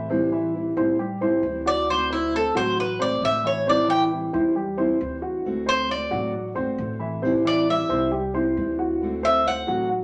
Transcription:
Already playing: upright bass A1, cuban tres C5
0.09 grand piano C3 C4 C5, nylon-string guitar E3 G3 C4 E4
0.32 grand piano E3 E4 E5
0.53 nylon-string guitar E3 G3 C4 E4
0.77 upright bass A2, nylon-string guitar G3 C4 E4, grand piano C4 C5 C6
0.99 grand piano G3 G4 G5, muted nylon-string guitar stroke
1.21 nylon-string guitar G3 C4 E4, grand piano C4 C5 C6
1.43 upright bass D2, nylon-string guitar E3 G3 C4 E4
1.66 grand piano F#4 F#5, cuban tres D5
1.88 nylon-string guitar D3 A3 C4 F#4, cuban tres C5
2.10 grand piano C4 C5 C6, cuban tres E4
2.33 nylon-string guitar D3 A3 C4 F#4, cuban tres A4
2.55 upright bass A1, grand piano F#3 F#4 F#5, nylon-string guitar A3 C4 F#4, cuban tres C5
2.78 cuban tres B4, muted nylon-string guitar stroke
2.99 nylon-string guitar A3 C4 F#4, grand piano C4 C5 C6, cuban tres D5
3.22 upright bass A1, nylon-string guitar D3 A3 C4 F#4, cuban tres E5
3.44 grand piano E3 E4 E5, cuban tres C#5
3.66 grand piano C3 C4 C5, nylon-string guitar E3 G3 C4 E4, cuban tres D5
3.88 grand piano E3 E4 E5, cuban tres G5
4.11 nylon-string guitar E3 G3 C4 E4
4.33 upright bass E2, nylon-string guitar G3 C4 E4, grand piano C4 C5 C6
4.55 grand piano G3 G4 G5, muted nylon-string guitar stroke
4.77 nylon-string guitar G3 C4 E4, grand piano C4 C5 C6
5.00 upright bass D2, nylon-string guitar E3 G3 C4 E4
5.22 grand piano F#4 F#5
5.45 nylon-string guitar D3 A3 C4 F#4
5.66 grand piano C4 C5 C6, cuban tres C5
5.89 nylon-string guitar D3 A3 C4 F#4, cuban tres D5
6.11 upright bass A1, grand piano F#3 F#4 F#5, nylon-string guitar A3 C4 F#4
6.34 muted nylon-string guitar stroke
6.55 upright bass G1, nylon-string guitar A3 C4 F#4, grand piano C4 C5 C6
6.78 upright bass A1, nylon-string guitar D3 A3 C4 F#4
6.99 grand piano E3 E4 E5
7.22 grand piano C3 C4 C5, nylon-string guitar E3 G3 C4 E4
7.45 grand piano E3 E4 E5, cuban tres D5
7.68 nylon-string guitar E3 G3 C4 E4, cuban tres E5
7.89 upright bass C2, nylon-string guitar G3 C4 E4, grand piano C4 C5 C6
8.11 grand piano G3 G4 G5, muted nylon-string guitar stroke
8.34 nylon-string guitar G3 C4 E4, grand piano C4 C5 C6
8.57 upright bass D2, nylon-string guitar E3 G3 C4 E4
8.79 grand piano F#4 F#5
9.02 nylon-string guitar D3 A3 C4 F#4
9.23 grand piano C4 C5 C6, cuban tres E5
9.45 nylon-string guitar D3 A3 C4 F#4, cuban tres F#5
9.67 upright bass A1, grand piano F#3 F#4 F#5, nylon-string guitar A3 C4 F#4
9.90 muted nylon-string guitar stroke

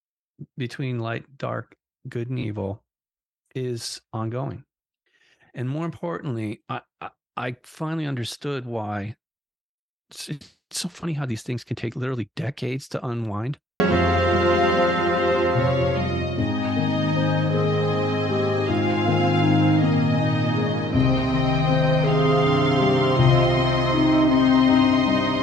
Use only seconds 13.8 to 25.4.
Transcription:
Already playing: double bass section E2, harp E3 G#3 E4 E5, cello section F#3, grand piano G#3 A#3 E4 G#4, oboe C#4, french horn section E4, viola section F#4, violin section E5 F#5
13.91 grand piano F2, double bass section F2, harp F3, cello section F3, oboe C4, viola section F4, french horn section G4 C5, violin section C5 F5
14.11 grand piano F4
14.33 grand piano G3, harp G3
14.53 grand piano G#3
14.74 grand piano G3, harp F4
14.94 grand piano F4
15.13 grand piano G4, violin section C5, harp C6
15.34 grand piano F4
15.55 grand piano C3, harp G4, violin section C#5
15.76 grand piano F4
15.97 grand piano G3, harp F4, violin section D#5
16.17 grand piano F4
16.36 grand piano G#2, cello section G#2, harp G#2, alto flute C4, viola section D#4, violin section D#5 G#5
16.76 harp D#3, grand piano A#3
17.15 harp G#3, grand piano C4, alto flute C5
17.52 grand piano A#3, harp A#3, viola section C4, alto flute G#4, violin section D#5
17.91 grand piano D#3, harp D#4
18.29 grand piano G#3, harp A#3, alto flute G4
18.69 grand piano G#2, harp G#2, viola section C4, alto flute F4, violin section F5
19.07 harp D#3, grand piano A#3
19.43 harp G#3, grand piano C4, alto flute D#4
19.81 cello section A#2, viola section A#3, grand piano A#3, harp A#3, alto flute C4, violin section D#5
20.19 grand piano D#3, viola section D#4, harp D#4
20.55 viola section C#3, grand piano G#3, harp A#3
20.93 grand piano C2, cello section C3, harp C3, alto flute C4, viola section C4, violin section D#5 G5
21.31 harp D#3, grand piano C4
21.66 grand piano C4, harp C4, alto flute C5
22.04 grand piano C4, viola section C4, harp D#4, alto flute G#4, violin section F5 C6
22.43 grand piano G2, harp G5
22.78 grand piano G3, harp D#4, alto flute G4
23.17 grand piano C2, harp C3, alto flute F4, violin section D#5
23.56 harp G3, grand piano C4
23.93 harp C4, grand piano C4, alto flute D#4
24.28 alto flute C4, grand piano C4, harp D#4, viola section D#4, violin section D#5 C6
24.66 grand piano G2, viola section D#4, harp G4
25.05 grand piano G3, viola section D#4, harp D#4

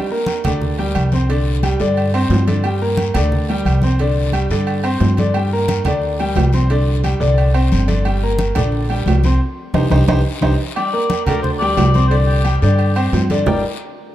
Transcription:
0.10 grand piano A#3 A#4 A#5, high conga
0.26 high conga, low agogo, short guiro
0.44 upright bass D2, grand piano D3 D4 D5, high conga, low conga, low agogo, short guiro
0.61 high conga, low conga, long guiro
0.78 grand piano G3 G4 G5, high conga, low agogo
0.95 upright bass C2, high conga, low agogo, short guiro
1.12 grand piano C4 C5 C6, high conga, short guiro
1.29 grand piano D3 D4 D5, high conga, low agogo, long guiro
1.47 high conga
1.63 grand piano G3 G4 G5, high conga, low agogo, short guiro
1.80 upright bass G2, grand piano D3 D4 D5, high conga, short guiro
1.96 high conga, low agogo, long guiro
2.14 grand piano C4 C5 C6, high conga, low agogo
2.29 upright bass G2, high conga, low timbale, short guiro
2.47 grand piano D3 D4 D5, high conga, low agogo, short guiro
2.64 grand piano G3 G4 G5, high conga, low agogo, long guiro
2.81 grand piano A#3 A#4 A#5, high conga
2.97 high conga, low agogo, short guiro
3.14 upright bass D2, grand piano D3 D4 D5, high conga, low conga, low agogo, short guiro
3.32 high conga, low conga, long guiro
3.49 grand piano G3 G4 G5, low agogo
3.65 upright bass C2, high conga, low agogo, short guiro
3.82 grand piano C4 C5 C6, high conga, short guiro
3.98 grand piano D3 D4 D5, high conga, low agogo, long guiro
4.16 high conga
4.32 grand piano G3 G4 G5, high conga, low agogo, short guiro
4.49 upright bass G2, grand piano D3 D4 D5, high conga, short guiro
4.66 high conga, low agogo, long guiro
4.84 grand piano C4 C5 C6, high conga, low agogo
5.00 upright bass G2, high conga, low timbale, short guiro
5.17 grand piano D3 D4 D5, high conga, low agogo, short guiro
5.34 grand piano G3 G4 G5, high conga, low agogo, long guiro
5.52 grand piano A#3 A#4 A#5, high conga
5.68 high conga, low agogo, short guiro
5.84 upright bass D2, grand piano D3 D4 D5, high conga, low conga, low agogo, short guiro
6.02 high conga, long guiro
6.19 grand piano G3 G4 G5, high conga, low agogo
6.36 upright bass C2, high conga, low timbale, low agogo, short guiro
6.53 grand piano C4 C5 C6, high conga, short guiro
6.70 grand piano D3 D4 D5, high conga, low agogo, long guiro
6.87 high conga
7.04 grand piano G3 G4 G5, high conga, low agogo, short guiro
7.20 upright bass C2, grand piano D3 D4 D5, high conga, short guiro
7.38 high conga, low agogo, long guiro
7.54 grand piano C4 C5 C6, high conga, low agogo
7.72 upright bass G1, high conga, short guiro
7.88 grand piano D3 D4 D5, high conga, low agogo, short guiro
8.05 grand piano G3 G4 G5, high conga, low agogo, long guiro
8.22 grand piano A#3 A#4 A#5, high conga
8.39 high conga, low agogo, short guiro
8.55 upright bass A#1, grand piano D3 D4 D5, high conga, low conga, low agogo, short guiro
8.72 high conga, long guiro
8.89 grand piano G3 G4 G5, high conga, low agogo
9.06 upright bass C2, high conga, low timbale, low agogo, short guiro
9.24 grand piano C4 C5 C6, high conga, short guiro
9.74 upright bass C2, grand piano D#4 G4 C5, high conga, high timbale, long guiro
9.90 upright bass C2, grand piano D#4 G4 C5, high conga, high timbale, long guiro
10.08 upright bass C2, grand piano D#4 G4 C5, high conga, high timbale, long guiro
10.41 upright bass C2, grand piano D#4 G4 C5, high conga, high timbale
10.76 grand piano G3 G4 G5, cor anglais D5, high conga, low agogo
10.93 grand piano A#3 A#4 A#5, high conga
11.10 high conga, low agogo, short guiro
11.25 upright bass D2, grand piano D3 D4 D5, cor anglais A#4, high conga, low conga, low agogo, short guiro
11.42 cor anglais C5, high conga, low conga, long guiro
11.59 grand piano G3 G4 G5, cor anglais D5, high conga, low agogo
11.77 upright bass C2, high conga, low timbale, low agogo, short guiro
11.94 grand piano C4 C5 C6, high conga, short guiro
12.08 grand piano D3 D4 D5, cor anglais C5, low agogo, long guiro
12.25 cor anglais G4, high conga
12.45 grand piano G3 G4 G5, high conga, low agogo, short guiro
12.61 upright bass G2, grand piano D3 D4 D5, cor anglais G4, high conga, short guiro
12.79 high conga, low agogo, long guiro
12.96 grand piano C4 C5 C6, high conga, low agogo
13.13 upright bass G2, high conga, low timbale, short guiro
13.30 grand piano D3 D4 D5, high conga, low agogo, short guiro
13.46 upright bass G1, grand piano G3 D4 G4 A#4 D5 G5, cor anglais G4, low conga, low timbale, long guiro

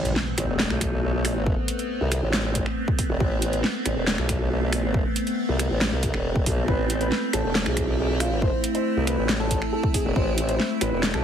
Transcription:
Already playing: wobble bass A1, ambient pad A3 B3 C4, impact
0.05 closed hi-hat
0.16 snare
0.38 wobble bass A1, finger snap, closed hi-hat
0.49 wobble bass E1
0.59 snare, clap
0.70 wobble bass B1, finger snap
0.81 finger snap, kick, closed hi-hat
1.25 finger snap, open hi-hat
1.46 kick
1.68 closed hi-hat
1.79 closed hi-hat
2.01 wobble bass C2
2.12 finger snap, closed hi-hat
2.23 wobble bass A1
2.33 finger snap, snare, clap
2.55 kick, closed hi-hat
2.66 finger snap
2.88 kick
2.99 kick, open hi-hat
3.10 wobble bass E1
3.20 wobble bass A1, kick
3.42 closed hi-hat
3.53 closed hi-hat
3.64 snare
3.86 wobble bass A1, finger snap, closed hi-hat
3.96 wobble bass E1
4.07 snare, clap
4.18 wobble bass B1, finger snap
4.29 finger snap, kick, closed hi-hat
4.73 finger snap, open hi-hat
4.94 kick
5.16 closed hi-hat
5.27 closed hi-hat
5.49 wobble bass C2
5.59 finger snap, closed hi-hat
5.70 wobble bass A1
5.81 finger snap, snare, clap
5.92 wobble bass C2
6.03 kick, closed hi-hat
6.14 wobble bass E1, finger snap
6.36 kick
6.46 wobble bass B1, kick, open hi-hat
6.68 wobble bass A1, ambient pad E4, grand piano B4, kick
6.90 closed hi-hat
7.01 grand piano B4, closed hi-hat
7.12 snare
7.33 wobble bass A1, grand piano A4, finger snap, closed hi-hat
7.44 wobble bass E1
7.55 snare, clap
7.66 wobble bass B1, grand piano G#4, finger snap
7.77 finger snap, kick, closed hi-hat
7.99 grand piano G#4
8.20 grand piano F4, finger snap, open hi-hat
8.42 grand piano C5, kick
8.64 closed hi-hat
8.75 grand piano C5, closed hi-hat
8.96 wobble bass C2
9.07 grand piano B4, finger snap, closed hi-hat
9.18 wobble bass A1
9.29 finger snap, snare, clap
9.40 grand piano A4
9.51 kick, closed hi-hat
9.62 finger snap
9.73 grand piano A4
9.83 kick
9.94 grand piano G#4, kick, open hi-hat
10.05 wobble bass E1
10.16 wobble bass A1, grand piano C5, kick
10.38 closed hi-hat
10.49 grand piano C5, closed hi-hat
10.59 snare
10.81 wobble bass A1, grand piano B4, finger snap, closed hi-hat
10.92 wobble bass E1
11.03 snare, clap
11.14 wobble bass B1, grand piano A4, finger snap

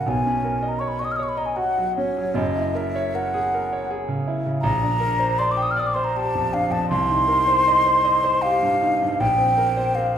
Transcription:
0.06 grand piano B1 B2, flute G#5
0.26 grand piano C#4
0.44 grand piano A#4
0.63 grand piano D#5
0.68 flute A#5
0.79 grand piano C#5, flute C#6
0.88 flute B5
0.99 grand piano D#5, flute C#6
1.05 flute D#6
1.12 flute F6
1.16 grand piano C#5, flute D#6
1.23 flute C#6
1.29 flute B5
1.37 grand piano D#5, flute A#5
1.46 flute G#5
1.56 grand piano F#4, flute F#5
1.78 grand piano F#3
1.97 grand piano C#4, flute C#5
2.17 grand piano F#3
2.34 grand piano F#1 F#2, flute D#5
2.56 grand piano E4
2.75 grand piano A#4, flute E5
2.96 grand piano C#5
3.14 grand piano A#4, flute F#5
3.34 grand piano G#4
3.54 grand piano A#4
3.73 grand piano C#5
3.91 grand piano G#4
4.08 grand piano C#3
4.28 grand piano E4
4.46 grand piano C#3
4.62 grand piano A#1, flute A#5
4.83 grand piano D4
5.00 grand piano A#4
5.20 grand piano C5
5.39 grand piano D5, flute C6
5.51 flute D6
5.57 grand piano G5
5.62 flute D#6
5.71 flute F6
5.77 grand piano D5, flute D#6
5.87 flute D6
5.94 grand piano C5, flute C6
6.04 flute A#5
6.16 grand piano G4, flute A5
6.35 grand piano F2
6.53 grand piano D4, flute F5
6.70 grand piano F2, flute A5
6.90 grand piano C2, flute C6
7.10 grand piano D#4
7.28 grand piano A#4
7.48 grand piano C5
7.68 grand piano D#5
7.86 grand piano C5
8.05 grand piano D#5
8.24 grand piano C5
8.42 grand piano G4, flute F5
8.63 grand piano G2
8.81 grand piano D#4
9.02 grand piano G2
9.20 grand piano A#1, flute G5
9.38 grand piano C4
9.58 grand piano A#4
9.77 grand piano C5
9.95 grand piano A#4, flute F5

